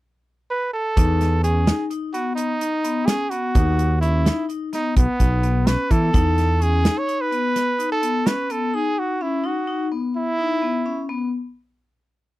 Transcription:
0.50 0.72 B4 medium
0.73 1.40 A4 medium
0.97 1.70 E2 medium
0.97 1.34 D#4 medium
0.97 kick medium
0.97 closed hi-hat medium
1.21 snare soft
1.21 closed hi-hat soft
1.43 1.62 C#4 medium
1.43 1.87 G#4 medium
1.43 closed hi-hat medium
1.67 1.85 D#4 medium
1.67 snare medium
1.67 closed hi-hat medium
1.91 2.09 D#4 medium
1.91 closed hi-hat medium
2.13 2.51 B3 medium
2.13 2.34 F#4 medium
2.13 closed hi-hat soft
2.35 3.08 D#4 medium
2.35 closed hi-hat medium
2.61 2.80 D#4 medium
2.61 closed hi-hat medium
2.84 3.03 B3 medium
2.84 closed hi-hat medium
3.06 3.26 C#4 medium
3.06 3.32 G#4 medium
3.06 snare medium
3.06 closed hi-hat medium
3.30 3.50 B3 medium
3.30 4.00 F#4 medium
3.30 closed hi-hat medium
3.55 4.29 D#2 medium
3.55 3.92 D#4 medium
3.55 kick medium
3.55 closed hi-hat medium
3.79 closed hi-hat medium
4.01 4.21 C#4 medium
4.01 4.45 E4 medium
4.01 closed hi-hat medium
4.26 4.44 D#4 medium
4.26 snare medium
4.26 closed hi-hat medium
4.49 4.68 D#4 medium
4.49 closed hi-hat soft
4.73 5.10 B3 medium
4.73 4.95 D#4 medium
4.73 snare soft
4.73 closed hi-hat soft
4.96 5.06 B1 medium
4.96 5.69 B3 medium
4.96 kick medium
4.96 closed hi-hat medium
5.20 5.75 B1 medium
5.20 5.38 D#4 medium
5.20 kick medium
5.20 closed hi-hat medium
5.43 5.62 B3 medium
5.43 closed hi-hat medium
5.67 5.85 C#4 medium
5.67 5.92 B4 medium
5.67 snare medium
5.67 closed hi-hat medium
5.90 6.09 E3 medium
5.90 6.09 B3 medium
5.90 6.64 A4 medium
5.90 kick medium
5.90 closed hi-hat medium
6.13 6.88 E2 medium
6.13 6.51 D#4 medium
6.13 kick medium
6.13 closed hi-hat medium
6.38 snare soft
6.38 closed hi-hat medium
6.60 6.79 C#4 medium
6.60 7.00 G#4 medium
6.60 closed hi-hat medium
6.84 7.03 D#4 medium
6.84 snare medium
6.84 closed hi-hat medium
6.98 7.22 C#5 medium
7.07 7.26 D#4 medium
7.07 closed hi-hat medium
7.21 7.91 B4 medium
7.31 7.69 B3 medium
7.31 closed hi-hat soft
7.56 snare soft
7.56 closed hi-hat medium
7.79 7.97 D#4 medium
7.79 closed hi-hat medium
7.92 8.28 A4 medium
8.02 8.21 B3 medium
8.02 closed hi-hat soft
8.26 8.45 C#4 medium
8.26 8.53 B4 medium
8.26 snare medium
8.26 closed hi-hat medium
8.50 8.69 B3 medium
8.50 8.76 A4 medium
8.50 closed hi-hat medium
8.74 9.11 D#4 medium
8.74 9.00 G#4 medium
8.99 9.24 F#4 medium
9.21 9.39 C#4 medium
9.21 9.48 E4 medium
9.44 9.63 D#4 medium
9.44 9.89 F#4 medium
9.67 9.86 D#4 medium
9.91 10.29 B3 medium
10.16 11.07 E4 loud
10.39 10.58 D#4 medium
10.62 10.81 B3 medium
10.86 11.05 C#4 medium
11.09 11.28 B3 medium

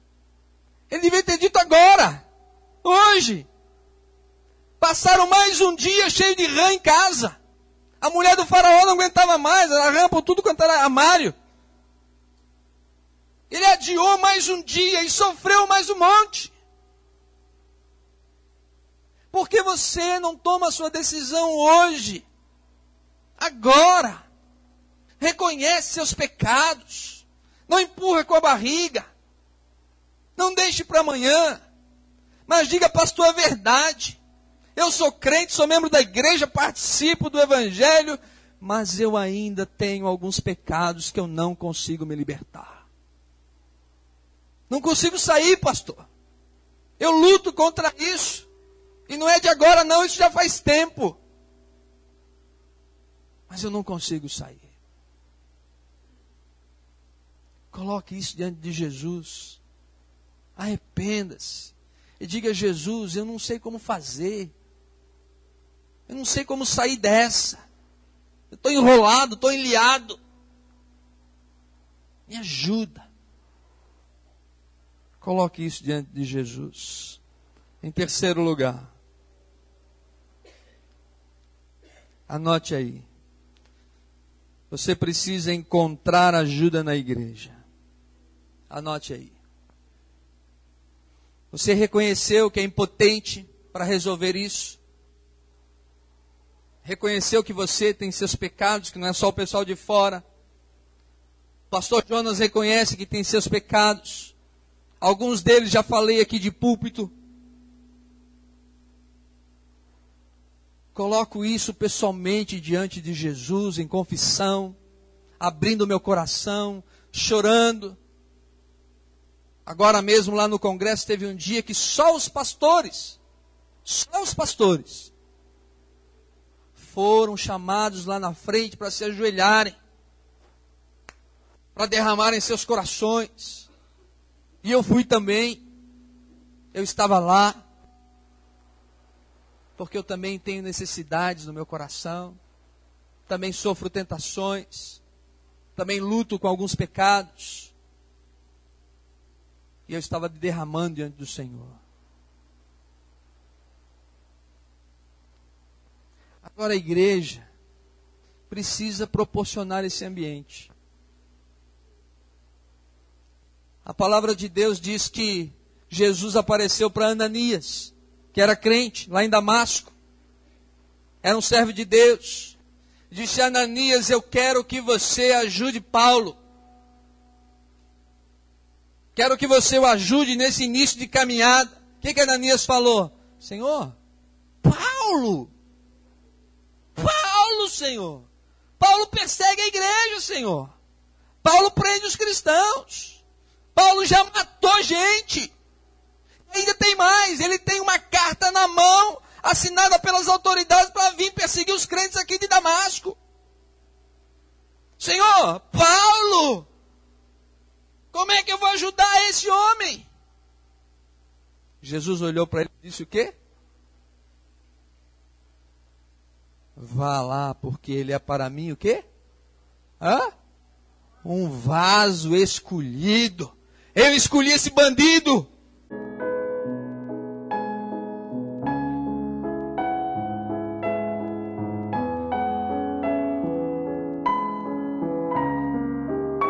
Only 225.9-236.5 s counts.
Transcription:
225.90 228.61 B1 soft
225.90 226.05 G#3 soft
225.90 226.17 D#4 soft
225.90 226.17 G#4 soft
225.90 226.19 C#5 medium
225.90 228.70 D#5 medium
226.20 226.59 D#4 soft
226.20 226.59 G#4 soft
226.20 227.51 B4 medium
226.64 227.36 B2 soft
227.09 227.48 D#4 soft
227.09 227.48 G#4 soft
227.51 228.15 G#3 soft
227.51 228.65 G#5 medium
227.92 228.26 D#4 soft
227.92 228.26 G#4 soft
228.31 228.68 B2 soft
228.62 231.87 C#2 soft
228.66 229.78 G#5 medium
229.06 229.65 G#3 soft
229.43 229.75 E4 soft
229.43 229.75 G#4 soft
229.78 230.11 E4 soft
229.78 230.11 G#4 soft
229.78 230.84 F#5 medium
230.14 230.71 G#2 soft
230.49 230.81 E4 soft
230.49 230.81 G#4 soft
230.83 231.42 G#3 soft
230.83 231.93 E5 medium
231.20 231.53 E4 soft
231.20 231.53 G#4 soft
231.57 231.95 G#2 soft
231.93 235.34 E2 soft
231.93 232.31 G#5 medium
232.32 232.90 G#3 soft
232.32 233.04 F#5 medium
232.69 233.01 C#4 soft
232.69 233.01 G#4 soft
233.03 233.39 C#4 soft
233.03 233.39 G#4 soft
233.03 234.26 E5 medium
233.43 234.10 E3 soft
233.86 234.23 C#4 soft
233.86 234.23 G#4 soft
234.26 234.87 G#3 soft
234.26 235.30 B5 medium
234.65 234.98 C#4 soft
234.65 234.98 G#4 soft
235.01 235.38 E3 soft
235.31 236.50 C#2 medium
235.31 235.38 B5 soft
235.36 236.43 A#5 medium
235.74 236.29 A#3 soft
236.08 236.40 D#4 soft
236.08 236.40 G4 soft
236.41 236.50 D#4 soft
236.41 236.50 G4 soft
236.41 236.50 C#6 medium

